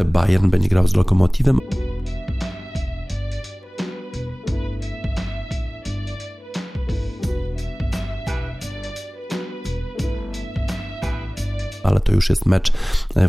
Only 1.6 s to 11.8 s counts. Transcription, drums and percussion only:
1.72 kick loud
1.72 closed hi-hat medium
2.06 closed hi-hat medium
2.28 kick loud
2.41 snare loud
2.41 clap medium
2.41 closed hi-hat medium
2.75 kick medium
2.75 closed hi-hat medium
3.10 closed hi-hat loud
3.32 closed hi-hat medium
3.44 closed hi-hat medium
3.78 snare loud
3.78 clap medium
3.78 closed hi-hat medium
4.14 closed hi-hat medium
4.47 kick loud
4.47 closed hi-hat medium
4.82 closed hi-hat medium
5.04 kick loud
5.16 snare loud
5.16 clap medium
5.16 closed hi-hat medium
5.51 kick medium
5.51 closed hi-hat medium
5.85 closed hi-hat medium
6.07 closed hi-hat medium
6.20 closed hi-hat medium
6.54 snare loud
6.54 clap medium
6.54 closed hi-hat medium
6.75 kick medium
6.89 kick medium
6.89 open hi-hat medium
7.23 kick loud
7.23 closed hi-hat medium
7.23 shaker medium
7.58 closed hi-hat medium
7.58 shaker soft
7.80 kick loud
7.92 snare loud
7.92 clap medium
7.92 closed hi-hat medium
7.92 shaker medium
8.27 kick medium
8.27 closed hi-hat medium
8.27 high woodblock medium
8.27 shaker medium
8.61 closed hi-hat loud
8.61 shaker medium
8.84 closed hi-hat medium
8.96 closed hi-hat medium
8.96 shaker medium
9.30 snare loud
9.30 clap medium
9.30 closed hi-hat medium
9.30 shaker medium
9.65 closed hi-hat medium
9.65 shaker medium
9.99 kick loud
9.99 closed hi-hat medium
9.99 shaker medium
10.34 closed hi-hat medium
10.34 shaker soft
10.56 kick loud
10.68 snare loud
10.68 clap medium
10.68 closed hi-hat medium
10.68 shaker medium
11.03 kick medium
11.03 closed hi-hat medium
11.03 high woodblock medium
11.03 shaker medium
11.37 closed hi-hat loud
11.37 shaker medium
11.59 closed hi-hat medium
11.72 closed hi-hat medium
11.72 shaker soft

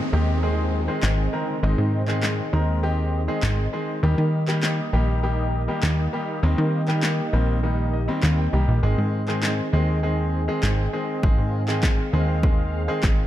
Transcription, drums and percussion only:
1.03 snare medium
1.03 clap loud
2.08 clap medium
2.23 snare medium
2.23 clap loud
3.43 snare medium
3.43 clap loud
4.48 clap medium
4.63 snare medium
4.63 clap loud
5.83 snare medium
5.83 clap loud
6.88 clap medium
7.03 snare medium
7.03 clap loud
8.23 snare medium
8.23 clap loud
9.28 clap medium
9.43 snare medium
9.43 clap loud
10.63 snare medium
10.63 clap loud
11.23 kick loud
11.68 clap medium
11.83 kick loud
11.83 snare medium
11.83 clap loud
12.43 kick loud
13.03 kick loud
13.03 snare medium
13.03 clap loud

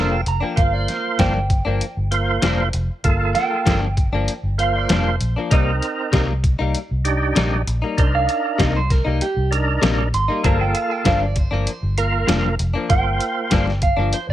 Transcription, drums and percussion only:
0.26 closed hi-hat medium
0.57 kick loud
0.57 closed hi-hat medium
0.88 snare soft
0.88 closed hi-hat medium
1.19 kick medium
1.19 snare loud
1.19 closed hi-hat medium
1.50 kick medium
1.50 closed hi-hat medium
1.81 closed hi-hat medium
2.12 closed hi-hat medium
2.42 snare loud
2.42 closed hi-hat loud
2.73 closed hi-hat medium
3.04 kick loud
3.04 closed hi-hat medium
3.35 snare soft
3.35 closed hi-hat medium
3.66 kick medium
3.66 snare loud
3.66 closed hi-hat medium
3.97 kick medium
3.97 closed hi-hat medium
4.28 closed hi-hat medium
4.59 closed hi-hat soft
4.89 snare loud
4.89 closed hi-hat medium
5.21 closed hi-hat medium
5.51 kick loud
5.51 closed hi-hat medium
5.82 closed hi-hat soft
6.13 kick medium
6.13 snare medium
6.13 closed hi-hat medium
6.44 kick medium
6.44 closed hi-hat medium
6.75 closed hi-hat medium
7.05 closed hi-hat medium
7.36 snare loud
7.36 closed hi-hat medium
7.67 closed hi-hat medium
7.98 kick loud
7.98 closed hi-hat medium
8.29 closed hi-hat medium
8.59 kick medium
8.59 snare medium
8.59 closed hi-hat medium
8.90 kick medium
8.90 snare soft
8.90 closed hi-hat medium
9.21 closed hi-hat medium
9.52 closed hi-hat medium
9.83 snare loud
9.83 closed hi-hat medium
10.14 closed hi-hat medium
10.44 kick loud
10.44 closed hi-hat medium
10.75 closed hi-hat medium
11.05 kick medium
11.05 snare loud
11.05 closed hi-hat medium
11.36 kick medium
11.36 closed hi-hat medium
11.67 closed hi-hat medium
11.98 closed hi-hat medium
12.28 snare loud
12.28 closed hi-hat medium
12.59 closed hi-hat medium
12.90 kick loud
12.90 closed hi-hat medium
13.21 closed hi-hat medium
13.51 kick medium
13.51 snare loud
13.51 closed hi-hat medium
13.67 snare soft
13.82 kick medium
13.82 closed hi-hat medium
14.13 closed hi-hat medium

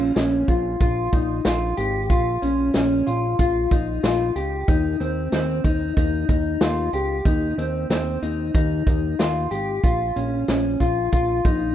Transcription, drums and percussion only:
0.16 snare medium
0.16 closed hi-hat medium
0.16 tambourine medium
0.48 kick medium
0.48 closed hi-hat medium
0.80 kick loud
0.80 closed hi-hat medium
1.13 kick medium
1.13 closed hi-hat soft
1.45 snare loud
1.45 closed hi-hat medium
1.45 tambourine medium
1.77 closed hi-hat medium
2.10 kick loud
2.10 closed hi-hat medium
2.43 closed hi-hat soft
2.74 snare loud
2.74 closed hi-hat medium
2.74 tambourine medium
3.07 closed hi-hat medium
3.39 kick loud
3.39 closed hi-hat medium
3.71 kick medium
3.71 closed hi-hat soft
4.04 snare loud
4.04 closed hi-hat medium
4.04 tambourine medium
4.36 closed hi-hat soft
4.68 kick loud
4.68 closed hi-hat medium
5.01 closed hi-hat soft
5.32 snare medium
5.32 closed hi-hat medium
5.32 tambourine medium
5.64 kick medium
5.64 closed hi-hat medium
5.97 kick medium
5.97 closed hi-hat medium
6.29 kick medium
6.29 closed hi-hat soft
6.61 snare loud
6.61 closed hi-hat medium
6.61 tambourine medium
6.93 closed hi-hat medium
7.25 kick loud
7.25 closed hi-hat medium
7.59 closed hi-hat medium
7.90 snare medium
7.90 closed hi-hat medium
7.90 tambourine medium
8.22 closed hi-hat medium
8.55 kick loud
8.55 closed hi-hat medium
8.87 kick loud
8.87 closed hi-hat soft
9.19 snare loud
9.19 closed hi-hat medium
9.19 tambourine medium
9.51 closed hi-hat medium
9.84 kick loud
9.84 closed hi-hat medium
10.16 closed hi-hat soft
10.48 snare medium
10.48 closed hi-hat medium
10.48 tambourine medium
10.80 kick medium
10.80 closed hi-hat medium
11.13 kick medium
11.13 closed hi-hat medium
11.45 kick loud
11.45 closed hi-hat soft

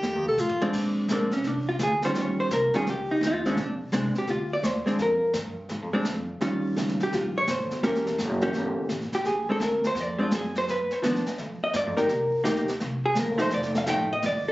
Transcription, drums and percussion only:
0.03 brush sweep soft
0.03 snare soft
0.38 floor tom soft
0.38 hi-hat pedal medium
0.49 floor tom medium
0.61 floor tom medium
0.73 brush sweep soft
0.73 kick medium
0.73 snare soft
0.73 crash medium
1.09 snare medium
1.09 hi-hat pedal medium
1.31 snare soft
1.44 brush sweep soft
1.44 snare soft
1.79 snare medium
1.79 hi-hat pedal medium
2.02 snare soft
2.15 brush sweep soft
2.15 snare soft
2.51 snare medium
2.51 hi-hat pedal medium
2.73 snare soft
2.87 brush sweep soft
2.87 snare soft
3.23 snare medium
3.23 hi-hat pedal medium
3.45 snare soft
3.57 brush sweep soft
3.57 snare soft
3.92 snare medium
3.92 hi-hat pedal soft
4.15 snare soft
4.27 brush sweep soft
4.27 snare soft
4.63 snare medium
4.63 hi-hat pedal medium
4.86 kick soft
4.86 snare soft
4.99 brush sweep soft
4.99 snare soft
5.33 snare medium
5.33 hi-hat pedal medium
5.69 brush sweep soft
5.69 snare soft
6.05 snare medium
6.05 hi-hat pedal medium
6.41 brush sweep soft
6.41 snare soft
6.77 snare medium
6.77 hi-hat pedal medium
6.88 snare soft
7.00 snare soft
7.12 brush sweep soft
7.12 snare soft
7.47 snare medium
7.47 hi-hat pedal medium
7.71 snare soft
7.83 brush sweep soft
7.83 snare soft
7.95 snare soft
8.07 snare soft
8.19 snare medium
8.19 hi-hat pedal medium
8.41 snare soft
8.53 brush sweep soft
8.53 snare soft
8.89 snare medium
8.89 hi-hat pedal medium
9.01 snare soft
9.12 snare soft
9.25 brush sweep soft
9.25 snare soft
9.61 snare medium
9.61 hi-hat pedal medium
9.84 snare soft
9.96 brush sweep medium
9.96 snare soft
10.31 snare medium
10.31 hi-hat pedal medium
10.55 snare soft
10.68 brush sweep soft
10.68 snare soft
10.91 snare soft
11.03 snare medium
11.03 hi-hat pedal medium
11.15 snare soft
11.26 snare soft
11.38 brush sweep medium
11.38 snare soft
11.73 snare medium
11.73 hi-hat pedal medium
11.97 snare soft
12.09 brush sweep soft
12.09 snare soft
12.45 snare medium
12.45 hi-hat pedal medium
12.56 snare soft
12.68 snare soft
12.80 brush sweep soft
12.80 snare soft
13.15 snare medium
13.15 hi-hat pedal medium
13.38 snare soft
13.50 brush sweep soft
13.50 snare soft
13.63 snare soft
13.75 snare soft
13.86 snare medium
13.86 hi-hat pedal medium
14.22 brush sweep medium
14.22 snare soft

